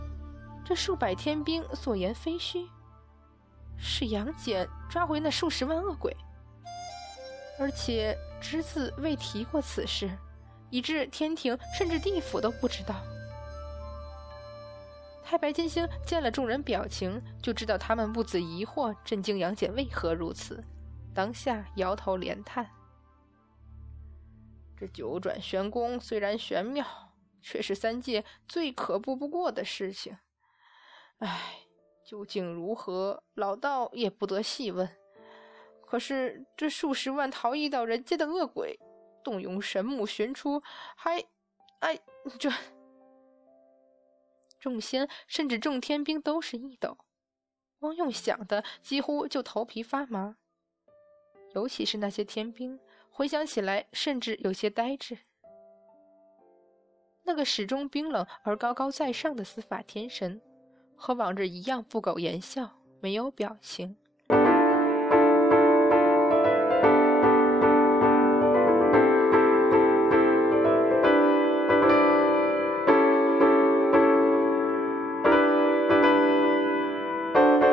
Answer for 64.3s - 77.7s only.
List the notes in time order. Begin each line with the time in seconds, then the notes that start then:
Already playing: B3 D4 G4 A4 B4
64.32 B3 D4 G4 A4
64.45 D4 E4 F4 A4
65.11 D4 E4 F4 A4
65.51 D4 E4 F4 A4
65.90 D4 E4 F4 A4
66.31 A4 D5 E5
66.44 B4 E5
66.70 C5 F5
66.83 B3 D4 G4 A4
67.23 B3 D4 G4 A4
67.61 B3 D4 G4 A4
68.01 B3 D4 G4 A4
68.41 A4 D5
68.54 F4 B4
68.67 E4 A4
68.80 D4 G4
68.93 C4 E4 G4 A4
69.32 C4 E4 G4 A4
69.72 C4 E4 G4 A4
70.11 C4 E4 G4 A4
70.52 A4 D5
70.64 B4 E5
70.91 G4 C5
71.03 D4 E4 G4 B4
71.69 D4 E4 G4 B4
71.82 D4 E4 G4 C5
71.89 D5
72.87 C#4 E4 G4 A4
73.40 C#4 E4 G4 A4
73.93 C#4 E4 G4 A4
75.24 D4 E4 G4 A#4
75.32 B4
75.89 D4 E4 G4 B4
76.03 D4 E4 G4 B4
77.35 D4 F#4 A4 C5
77.61 D4 F#4 A4 C5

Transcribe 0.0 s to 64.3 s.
这数百天兵所言非虚，是杨戬抓回那数十万恶鬼。而且只字未提过此事，以致天庭甚至地府都不知道。太白金星见了众人表情，就知道他们不止疑惑，震惊杨戬为何如此，当下摇头连叹：“这九转玄功虽然玄妙，却是三界最可怖不过的事情。唉，究竟如何，老道也不得细问。”可是这数十万逃逸到人间的恶鬼，动用神木寻出，还……哎，这众仙甚至众天兵都是一抖，光用想的几乎就头皮发麻。尤其是那些天兵，回想起来甚至有些呆滞。那个始终冰冷而高高在上的司法天神，和往日一样不苟言笑，没有表情。